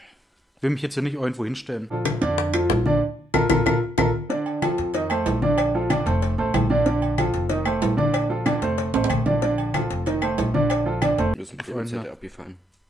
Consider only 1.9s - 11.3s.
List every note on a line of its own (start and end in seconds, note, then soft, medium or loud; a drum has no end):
1.90 2.16 A#1 loud
1.90 2.15 F3 medium
1.90 2.16 F4 medium
1.90 2.16 A4 medium
1.90 high conga soft
2.05 high bongo medium
2.05 high conga loud
2.05 high timbale medium
2.05 low timbale medium
2.05 claves medium
2.21 2.66 F2 loud
2.21 2.48 D3 loud
2.21 2.48 D4 loud
2.21 2.48 D5 loud
2.21 high timbale medium
2.37 high bongo medium
2.37 high conga soft
2.53 2.80 F3 medium
2.53 2.80 F4 medium
2.53 2.80 A4 medium
2.53 high conga soft
2.53 high timbale loud
2.53 claves medium
2.69 2.99 A#1 loud
2.69 high bongo medium
2.69 low bongo medium
2.69 high conga soft
2.69 low timbale loud
2.86 2.99 D3 medium
2.86 2.99 D4 medium
2.86 2.99 D5 medium
2.86 high conga loud
3.34 3.46 A#1 medium
3.34 3.44 F4 medium
3.34 3.44 A4 loud
3.34 3.44 A#4 loud
3.34 low bongo medium
3.34 high conga loud
3.34 high timbale medium
3.34 claves loud
3.50 3.62 A#1 medium
3.50 3.60 F4 loud
3.50 3.60 A4 loud
3.50 3.60 A#4 loud
3.50 low bongo loud
3.50 high conga loud
3.50 high timbale loud
3.50 claves loud
3.66 3.78 A#1 loud
3.66 3.76 F4 loud
3.66 3.76 A4 medium
3.66 3.76 A#4 loud
3.66 low bongo medium
3.66 high conga loud
3.66 high timbale medium
3.66 claves loud
3.98 4.10 A#1 loud
3.98 4.08 F4 medium
3.98 4.08 A4 loud
3.98 4.08 A#4 loud
3.98 low bongo loud
3.98 high conga loud
3.98 high timbale loud
3.98 claves loud
4.30 4.56 D3 medium
4.30 4.56 D4 medium
4.30 4.56 D5 medium
4.30 cowbell loud
4.30 high conga soft
4.46 high conga soft
4.46 low agogo medium
4.62 4.88 F3 medium
4.62 4.88 F4 medium
4.62 4.89 A4 medium
4.62 cowbell medium
4.62 high conga medium
4.62 low timbale medium
4.62 low agogo loud
4.62 claves medium
4.78 5.23 F2 medium
4.78 cowbell medium
4.94 5.07 D#3 medium
4.94 5.07 D#4 medium
4.94 5.08 D#5 medium
4.94 cowbell loud
4.94 high conga soft
4.94 low agogo medium
5.10 5.37 A3 medium
5.10 5.37 A4 medium
5.10 5.37 C5 medium
5.10 high conga soft
5.10 low agogo loud
5.10 claves medium
5.26 6.00 A#1 loud
5.26 cowbell medium
5.26 high conga soft
5.26 low timbale loud
5.26 low agogo medium
5.42 5.68 D3 medium
5.42 5.68 D4 loud
5.42 5.69 D5 medium
5.42 high conga loud
5.58 cowbell loud
5.58 high conga soft
5.58 low agogo loud
5.58 claves medium
5.74 5.87 F3 medium
5.74 5.88 F4 medium
5.74 5.88 A4 medium
5.74 high conga soft
5.90 6.03 D3 medium
5.90 6.03 D4 medium
5.90 6.04 D5 medium
5.90 cowbell medium
5.90 high conga loud
5.90 low timbale medium
5.90 low agogo loud
5.90 claves medium
6.06 6.36 F1 loud
6.06 6.32 A3 medium
6.06 6.32 A4 medium
6.06 6.33 C5 medium
6.06 cowbell medium
6.06 high conga soft
6.22 cowbell loud
6.22 high conga soft
6.22 low agogo medium
6.38 6.53 A1 medium
6.38 6.64 A3 medium
6.38 6.65 A4 medium
6.38 6.65 C5 medium
6.38 high conga soft
6.54 7.29 A#1 loud
6.54 cowbell medium
6.54 high conga medium
6.54 low timbale loud
6.54 low agogo loud
6.54 claves medium
6.70 6.83 D3 loud
6.70 6.83 D4 medium
6.70 6.83 D5 medium
6.70 high conga medium
6.86 7.12 D3 medium
6.86 7.12 D4 medium
6.86 7.13 D5 medium
6.86 cowbell loud
7.02 high conga soft
7.02 low agogo medium
7.18 7.44 F3 medium
7.18 7.44 F4 medium
7.18 7.45 A4 medium
7.18 cowbell medium
7.18 high conga loud
7.18 low timbale medium
7.18 low agogo loud
7.18 claves medium
7.34 7.79 F1 medium
7.34 cowbell medium
7.49 7.63 D#3 medium
7.49 7.63 D#4 medium
7.49 7.63 D#5 medium
7.49 cowbell loud
7.49 high conga soft
7.49 low agogo medium
7.65 7.92 A3 medium
7.65 7.92 A4 medium
7.65 7.92 C5 medium
7.65 high conga soft
7.65 low agogo loud
7.65 claves medium
7.82 8.56 A#1 loud
7.82 cowbell medium
7.82 high conga soft
7.82 low timbale loud
7.82 low agogo medium
7.97 8.24 D3 medium
7.97 8.24 D4 medium
7.97 8.24 D5 medium
7.97 high conga loud
8.14 cowbell loud
8.14 high conga soft
8.14 low agogo loud
8.14 claves medium
8.29 8.43 F3 medium
8.29 8.43 F4 medium
8.29 8.43 A4 medium
8.29 high conga soft
8.46 8.59 D3 medium
8.46 8.59 D4 medium
8.46 8.59 D5 medium
8.46 cowbell medium
8.46 high conga loud
8.46 low timbale medium
8.46 low agogo loud
8.46 claves medium
8.62 8.92 F1 medium
8.62 8.88 A3 medium
8.62 8.88 A4 medium
8.62 8.88 C5 medium
8.62 cowbell medium
8.62 high conga soft
8.78 cowbell loud
8.78 high conga soft
8.78 low agogo medium
8.94 9.09 A1 medium
8.94 9.20 A3 medium
8.94 9.20 A4 medium
8.94 9.21 C5 medium
8.94 high conga soft
8.94 high timbale loud
9.04 high timbale loud
9.10 9.85 A#1 loud
9.10 cowbell medium
9.10 high conga medium
9.10 low agogo loud
9.10 claves medium
9.26 9.39 D3 medium
9.26 9.39 D4 medium
9.26 9.39 D5 medium
9.26 high conga medium
9.26 low timbale medium
9.42 9.69 D3 medium
9.42 9.69 D4 medium
9.42 9.69 D5 medium
9.42 cowbell loud
9.58 high conga soft
9.58 low agogo medium
9.74 10.00 F3 medium
9.74 10.01 F4 medium
9.74 10.01 A4 medium
9.74 cowbell medium
9.74 high conga loud
9.74 low timbale medium
9.74 low agogo loud
9.74 claves medium
9.90 10.35 F1 medium
9.90 cowbell medium
10.06 10.19 D#3 medium
10.06 10.20 D#4 medium
10.06 10.20 D#5 medium
10.06 cowbell medium
10.06 high conga soft
10.06 low agogo medium
10.22 10.48 A3 medium
10.22 10.49 A4 medium
10.22 10.49 C5 medium
10.22 high conga soft
10.22 low agogo loud
10.22 claves medium
10.38 11.13 A#1 medium
10.38 cowbell medium
10.38 high conga soft
10.38 low timbale loud
10.38 low agogo medium
10.54 10.80 D3 loud
10.54 10.81 D4 medium
10.54 10.81 D5 medium
10.54 high conga loud
10.70 cowbell loud
10.70 high conga soft
10.70 low agogo loud
10.70 claves medium
10.86 10.99 F3 medium
10.86 10.99 F4 medium
10.86 10.99 A4 medium
10.86 high conga soft
11.02 11.15 D3 medium
11.02 11.15 D4 medium
11.02 11.16 D5 medium
11.02 cowbell medium
11.02 high conga loud
11.02 low timbale medium
11.02 low agogo loud
11.02 claves medium
11.18 11.34 F1 loud
11.18 11.34 A3 medium
11.18 11.34 A4 medium
11.18 11.34 C5 medium
11.18 cowbell medium
11.18 high conga soft